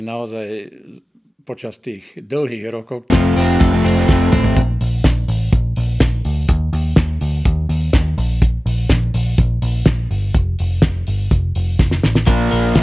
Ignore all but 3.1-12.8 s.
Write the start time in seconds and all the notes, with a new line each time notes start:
Already playing: F2 F3 A3 C4
3.12 F1 F3, kick, snare, closed hi-hat
3.36 F1 C3 F3 A3 C4, open hi-hat
3.60 F1 A3, kick, closed hi-hat
3.72 F2 C3 F3 A3 C4
3.84 F1 C4, open hi-hat
3.96 F3 A3 C4
4.08 F1 A3, kick, snare
4.32 A1 C4, mid tom
4.44 floor tom
4.57 A#1, kick, closed hi-hat
4.81 A#1, open hi-hat
5.04 A#1, kick, snare, closed hi-hat
5.28 A1, open hi-hat
5.53 A#1, kick, closed hi-hat
5.76 A#1, open hi-hat
6.00 A#1, kick, snare, closed hi-hat
6.25 D2, open hi-hat
6.48 D#2, kick, closed hi-hat
6.73 D#2, open hi-hat
6.96 D#2, kick, snare, closed hi-hat
7.21 D2, open hi-hat
7.45 D#2, kick, closed hi-hat
7.69 D#2, open hi-hat
7.93 D#2, kick, snare, closed hi-hat
8.18 A#1, open hi-hat
8.42 kick, closed hi-hat
8.66 A#1, open hi-hat
8.89 A#1, kick, snare, closed hi-hat
9.14 A#1, open hi-hat
9.38 A#1, kick, closed hi-hat
9.62 A#1, open hi-hat
9.86 A#1, kick, snare, closed hi-hat
10.11 G1, open hi-hat
10.34 F1, kick, closed hi-hat
10.59 F1, open hi-hat
10.82 F1, kick, snare, closed hi-hat
11.07 G1, open hi-hat
11.31 F1, kick, closed hi-hat
11.55 F1, open hi-hat
11.79 F1, kick, snare
11.91 snare
12.03 A1, snare
12.15 snare
12.27 A#1 A#2 F3 A#3 D4, kick, closed hi-hat
12.51 A#1 A#3, open hi-hat
12.75 A#1 F3, kick, snare, closed hi-hat